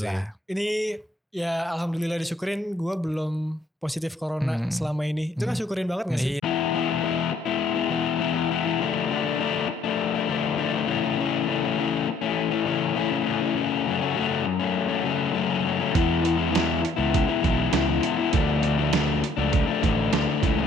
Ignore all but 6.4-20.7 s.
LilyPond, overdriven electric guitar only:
\new Staff \with { instrumentName = "Overdriven electric guitar" } { \time 4/4 \key e \mixolydian \tempo 4 = 101 <e gis b e'>8 <e gis b e'>16 <gis b e'>16 <e gis b e'>8. <gis b e'>8 <gis b e'>16 <e gis b e'>8 <e gis b e'>16 <gis b e'>16 <e gis b e'>16 <gis b e'>16 | <d f a d'>8 <d f a d'>16 <f a d'>16 <d f a d'>8. <f a d'>8 <f a d'>16 <d f a d'>8 <d f a d'>16 <f a d'>16 <cis e a cis'>16 <e a cis'>16 | <cis e a cis'>8 <cis e a cis'>16 <e a cis'>16 <cis e a cis'>8. <e a cis'>8 <e a cis'>16 <cis e a cis'>8 <cis e a cis'>16 <e a cis'>16 <cis e a cis'>16 <e a cis'>16 | <fis, cis fis a cis'>8 <cis fis a cis'>16 <fis a cis'>16 <fis, cis fis a cis'>8. <fis a cis'>8 <fis a cis'>16 <cis fis a cis'>8 <fis, cis fis a cis'>16 <fis a cis'>16 <cis fis a cis'>16 <fis a cis'>16 |
<e gis b e'>8 <e gis b e'>16 <gis b e'>16 <e gis b e'>8. <gis b e'>8 <gis b e'>16 <e gis b e'>8 <e gis b e'>16 <gis b e'>16 <e gis b e'>16 <gis b e'>16 | <d f a d'>8 <d f a d'>16 <f a d'>16 <d f a d'>8. <f a d'>8 <f a d'>16 <d f a d'>8 <d f a d'>16 <f a d'>16 <cis e a cis'>16 <e a cis'>16 | }